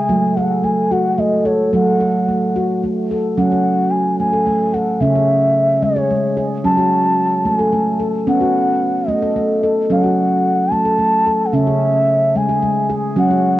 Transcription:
Already playing: handpan G#4, bansuri G#5
0.09 handpan F#3 A3
0.36 handpan A4, bansuri F#5
0.64 handpan A3, bansuri G#5
0.91 handpan F#4, bansuri F#5
1.18 handpan A3, bansuri D#5
1.45 handpan A4, bansuri C#5
1.73 handpan F#3 A3, bansuri F#5
2.00 handpan A4
2.29 handpan A3
2.56 handpan F#4
2.84 handpan A3
3.11 handpan A4
3.37 handpan F#3 C#4, bansuri F#5
3.52 handpan F#4
3.91 bansuri G#5
4.20 handpan A3, bansuri G#5
4.33 handpan A4
4.47 handpan A3
4.74 handpan A4, bansuri F#5
5.00 handpan C#3 C#4, bansuri E5
5.15 handpan G#4
5.82 handpan G#3, bansuri C#5
5.96 handpan G#4
6.10 handpan G#3
6.37 handpan G#4
6.64 handpan F#3 C#4, bansuri A5
6.77 handpan F#4
7.45 handpan A3, bansuri G#5
7.59 handpan A4
7.72 handpan A3
8.00 handpan A4
8.27 handpan B3 C#4, bansuri F#5
8.41 handpan F#4
9.08 handpan A3, bansuri D#5
9.22 handpan A4
9.36 handpan A3
9.63 handpan A4
9.90 handpan F#3 C#4, bansuri F#5
10.04 handpan F#4
10.72 handpan A3, bansuri A5
10.85 handpan A4
10.99 handpan A3
11.27 handpan A4
11.46 bansuri F#5
11.53 handpan C#3 C#4, bansuri E5
11.67 handpan G#4
12.35 handpan G#3, bansuri G#5
12.49 handpan G#4
12.62 handpan G#3
12.89 handpan G#4
13.16 handpan F#3 C#4, bansuri F#5
13.30 handpan F#4

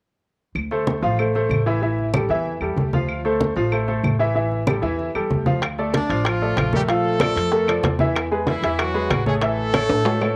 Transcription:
0.55 upright bass D2, high conga, claves
0.71 grand piano A3 A4 C5, high conga
0.87 high conga
1.02 upright bass A1, grand piano F3 F4 F5, high conga
1.19 grand piano A3 A4 C5, high conga, claves
1.35 grand piano A3 A4 C5, high conga
1.49 upright bass A1, high conga, claves
1.66 grand piano E3 E4 E5
1.82 grand piano E3 E4 E5, high conga
1.99 high conga
2.14 grand piano G3 G4 A4, high conga, claves
2.29 upright bass E2, grand piano E3 E4 E5
2.46 high conga
2.61 upright bass E2, grand piano G3 G4 A4, high conga, claves
2.76 upright bass D2, high conga
2.93 grand piano F3 F4 F5, high conga
3.09 high conga, claves
3.25 grand piano A3 A4 C5, high conga
3.41 high conga
3.56 upright bass A1, grand piano F3 F4 F5, high conga
3.72 grand piano A3 A4 C5, high conga, claves
3.88 grand piano A3 A4 C5, high conga
4.03 upright bass A1, high conga, claves
4.19 grand piano E3 E4 E5
4.35 grand piano E3 E4 E5, high conga
4.52 high conga
4.67 grand piano G3 G4 A4, high conga, claves
4.82 upright bass E2, grand piano E3 E4 E5
4.99 high conga
5.15 upright bass E2, grand piano G3 G4 A4, high conga, claves
5.30 upright bass D2, high conga
5.46 grand piano F3 F4 F5, high conga
5.62 high bongo, high conga, high timbale, claves
5.78 grand piano A3 A4 D5, high conga
5.94 horn section D4 D5, high bongo, high conga, high timbale
6.10 upright bass A1, grand piano F3 F4 F5, high conga, high timbale
6.25 horn section F3 F4, high bongo, high conga, high timbale, claves
6.41 grand piano A3 A4 D5, high conga
6.57 upright bass A#1, high bongo, low bongo, high conga, high timbale, claves
6.73 horn section G3 G4, grand piano A3 A4 A#4, high conga
6.88 grand piano F3 F4 F5, horn section A3 A4, high bongo, high conga, high timbale
7.04 high conga
7.20 grand piano F3 A4 D5, high bongo, high conga, high timbale, claves
7.36 upright bass F2, high bongo, high timbale
7.52 grand piano A3 A4 A#4, high bongo, high conga
7.68 grand piano F3 A4 D5, high bongo, high conga, high timbale, claves
7.83 upright bass E2, high bongo, low bongo, high conga, high timbale
7.99 grand piano E3 E4 E5, high bongo, high conga
8.15 high bongo, high conga, high timbale, claves
8.31 grand piano G#3 G#4 B4, high conga
8.47 horn section E3 E4, high bongo, high conga, high timbale
8.63 upright bass E2, grand piano E3 E4 E5, high conga, high timbale
8.79 horn section F#3 F#4, high bongo, high conga, high timbale, claves
8.94 grand piano G#3 G#4 B4, high conga
9.10 upright bass A1, high bongo, low bongo, high conga, high timbale, claves
9.26 horn section G#3 G#4, grand piano A3 A4 C#5, high conga
9.42 grand piano E3 E4 E5, horn section A3 A4, high bongo, high conga, high timbale
9.58 high conga
9.74 grand piano A3 A4 C#5, high bongo, high conga, high timbale, claves
9.89 upright bass A2, high bongo, high timbale
10.05 grand piano A3 A4 C#5, high bongo, high conga, low timbale
10.21 grand piano A3 A4 C#5, high bongo, high conga, low timbale, claves

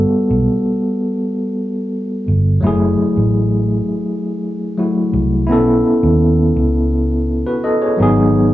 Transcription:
Already playing: tine electric piano G3 B3 F#4 A4
0.30 fingered electric bass B1
2.28 fingered electric bass G1
2.60 fingered electric bass F#1, tine electric piano F#3 A3 E4
2.67 tine electric piano G#4
3.17 fingered electric bass A1
4.77 tine electric piano F#3 A3 E4 F#4
5.13 fingered electric bass C2
5.47 fingered electric bass B1, tine electric piano B3 C#4 E4
5.52 tine electric piano A4
6.03 fingered electric bass D#2
6.56 fingered electric bass C#2
7.47 tine electric piano F#4 B4
7.64 tine electric piano A4 D#5
7.82 tine electric piano G#4 C#5
7.97 fingered electric bass G#1, tine electric piano F#3 B3 D#4
8.02 tine electric piano G#4

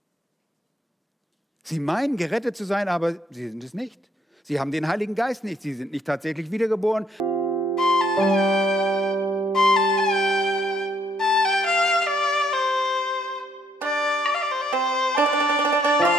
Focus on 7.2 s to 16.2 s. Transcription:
Already playing: hammered dulcimer F3 C4 F4 G4 C5
7.79 erhu C6
8.00 erhu A5
8.17 hammered dulcimer G3
8.22 erhu G5
9.56 erhu C6
9.76 erhu A5
9.98 erhu G5
11.21 erhu A5
11.45 erhu G5
11.66 erhu F5
12.01 erhu F5
12.07 erhu D5
12.53 erhu C5
13.81 pipa D4, erhu D5
14.26 high woodblock
14.34 erhu F5
14.42 erhu D5
14.52 erhu C5
14.61 erhu D5
14.73 pipa C4, erhu C5
15.15 pipa D4, erhu D5, low woodblock
15.26 pipa D4
15.33 pipa D4
15.40 pipa D4
15.49 pipa D4
15.59 pipa D4
15.65 pipa D4
15.73 pipa D4
15.82 pipa D4, erhu D5
16.00 hammered dulcimer F3, erhu F5, high woodblock
16.05 pipa F4

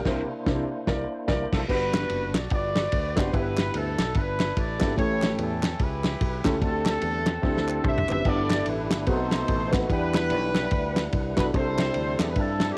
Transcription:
Already playing: tonewheel organ A#4 G5
0.05 fingered electric bass C2, grand piano C3 D4 E4 A#4 C5, tonewheel organ A#3 D4 E4 C5, kick, snare, crash
0.46 fingered electric bass C2, grand piano C3 D4 E4 A#4 C5, kick, snare
0.87 fingered electric bass C2, grand piano A#4 D5, kick, snare
1.28 fingered electric bass C2, grand piano A#4 D5, kick, snare
1.53 fingered electric bass C2, horn section A4, kick, snare, crash
1.68 fingered electric bass G1, grand piano G2 G3 B3 D4 F#4 B4, horn section D4 F#4 B4, kick, crash
1.94 snare, clap, ride
2.10 fingered electric bass F#1, ride
2.34 fingered electric bass B1, horn section D5, snare, clap, ride
2.50 fingered electric bass G1, horn section F#4 B4 D5, kick, ride
2.75 snare, clap, ride
2.92 fingered electric bass D2, kick, ride
3.16 fingered electric bass F#1, grand piano B3 D4 F#4 G4 D5, horn section C5, kick, snare, clap, ride
3.32 fingered electric bass G1, grand piano G2 B3 D4 E4 G4 B4, horn section D4 E4 B4, kick, ride
3.57 snare, clap, ride
3.74 fingered electric bass D2, horn section D4 E4 A4, ride
3.99 fingered electric bass B1, snare, clap, ride
4.15 fingered electric bass G1, horn section D4 E4 B4, kick, ride
4.40 snare, clap, ride
4.57 fingered electric bass A1, horn section B4 D5, kick, ride
4.79 fingered electric bass G#1, grand piano B3 D4 E4 G4 A4, kick, snare, clap, ride
4.96 fingered electric bass A1, grand piano A2 A3 C#4 E4 G4 A4, horn section E4 G4 C#5, kick, ride
5.22 snare, clap, ride
5.38 fingered electric bass E2, horn section C#4 E4 A4, ride
5.63 snare, clap, ride
5.79 fingered electric bass C#2, horn section E4 G4 B4, kick, ride
6.04 snare, clap, ride
6.21 fingered electric bass B1, kick, ride
6.44 fingered electric bass C#2, grand piano A3 C#4 E4 G4 A4, kick, snare, clap, ride
6.60 fingered electric bass D2, grand piano D3 A3 C4 D4 F#4 A4, horn section C4 A4, kick, ride
6.67 grand piano G4
6.86 horn section C4 A4, snare, clap, ride
7.02 fingered electric bass E2, ride
7.26 snare, clap, ride
7.42 fingered electric bass D2, grand piano D3 C4 D4 E4 G4 A4, kick, snare
7.57 snare
7.68 clap
7.84 fingered electric bass C2, horn section G4 C5 E5, kick, mid tom
7.98 floor tom
8.08 fingered electric bass F#1, grand piano C4 D4 E4 G4 B4, clap, floor tom
8.25 fingered electric bass G1, grand piano G2 B3 D4 E4 G4 A4, tonewheel organ A3 D4 E4 G4 B4, horn section A4 B4 D5, kick, crash
8.50 snare, clap, ride
8.66 fingered electric bass A1, horn section D4 E4 B4, ride
8.91 fingered electric bass G1, snare, clap, ride
9.07 fingered electric bass B1, grand piano B2 B3 C4 D#4 F#4 G#4, tonewheel organ A3 D#4 F#4 A4 C5, horn section D#4 A4 C5, kick, ride
9.12 tonewheel organ A4, grand piano A4
9.31 snare, clap, ride
9.48 fingered electric bass A1, kick, ride
9.72 grand piano B3 C4 D#4 F#4 B4, kick, snare, clap, ride
9.88 fingered electric bass E2, grand piano E3 B3 D4 E4 G4 F#5, tonewheel organ G3 D4 E4 B4 F#5, horn section D4 G4 B4, kick, ride
10.14 horn section D4 G4 B4, snare, clap, ride
10.30 fingered electric bass B1, ride
10.55 snare, clap, ride
10.71 fingered electric bass D2, kick, ride
10.96 snare, clap, ride
11.13 fingered electric bass C2, kick, ride
11.36 fingered electric bass B1, grand piano B3 D4 E4 F#4 A4, horn section B4, kick, snare, clap, ride
11.53 fingered electric bass C2, grand piano C3 C4 D4 E4 G4 A4, tonewheel organ G3 C4 D4 E4 G4, horn section E4 A4 C5, kick, ride
11.58 tonewheel organ A4
11.78 snare, clap, ride
11.94 fingered electric bass D2, ride
12.19 fingered electric bass E2, horn section D5, snare, clap, ride
12.29 horn section B4
12.36 fingered electric bass G2, horn section D4 E4 A4, kick, ride
12.60 snare, clap, ride
12.70 horn section D4 E4 G4

